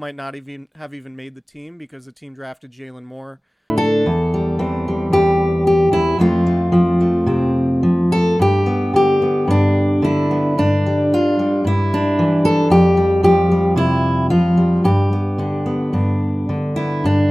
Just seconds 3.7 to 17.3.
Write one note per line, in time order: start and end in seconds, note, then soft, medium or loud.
3.70 4.06 A2 medium
3.70 4.06 D3 medium
3.70 4.03 A3 medium
3.70 4.05 D4 medium
3.78 5.11 A4 loud
4.06 5.11 E2 medium
4.34 4.86 G3 soft
4.59 6.16 E3 medium
4.59 6.16 C4 soft
4.88 6.20 G3 soft
5.13 5.91 E2 medium
5.13 5.66 G4 medium
5.67 5.92 G4 medium
5.92 6.18 E2 medium
5.92 6.19 E4 medium
6.19 8.36 F2 medium
6.19 6.71 F3 soft
6.19 6.45 A3 soft
6.19 6.72 C4 soft
6.19 8.12 F4 medium
6.46 6.99 A3 soft
6.72 7.82 F3 medium
6.72 7.26 C4 soft
7.00 8.36 A3 soft
7.26 7.83 C3 medium
7.26 8.35 C4 soft
7.83 8.35 F3 medium
8.12 8.39 A4 loud
8.39 9.47 G2 medium
8.39 8.95 G4 medium
8.66 9.21 B3 soft
8.94 10.01 D3 medium
8.94 10.04 G4 medium
9.22 10.30 B3 soft
9.48 10.53 G2 medium
9.48 10.57 D4 medium
10.02 11.11 D3 medium
10.02 10.58 E4 medium
10.31 10.54 B3 soft
10.58 11.63 G2 medium
10.58 11.66 D4 medium
10.86 11.39 G3 soft
11.14 11.66 F4 medium
11.39 12.97 G3 soft
11.64 12.67 G2 medium
11.64 12.45 E4 medium
11.94 12.72 D4 medium
12.19 12.68 E3 medium
12.45 12.71 A4 loud
12.70 14.81 F2 medium
12.70 13.23 G4 medium
12.97 13.51 G3 soft
13.23 14.30 F3 medium
13.23 13.77 G4 medium
13.51 14.57 G3 soft
13.76 14.30 C3 medium
13.76 14.30 E4 medium
14.30 14.81 F3 medium
14.30 14.84 F4 medium
14.57 15.11 G3 soft
14.84 15.92 G2 medium
14.84 16.76 G4 medium
15.13 15.65 B3 soft
15.38 16.48 D3 medium
15.38 15.92 D4 soft
15.66 16.76 B3 soft
15.93 17.02 G2 medium
15.93 17.02 D4 soft
16.49 17.30 D3 medium
16.76 17.02 B3 soft
16.76 17.04 E4 medium
17.04 17.30 G2 medium
17.04 17.30 D4 medium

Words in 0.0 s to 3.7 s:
might not even have even made the team because the team drafted Jaylon Moore,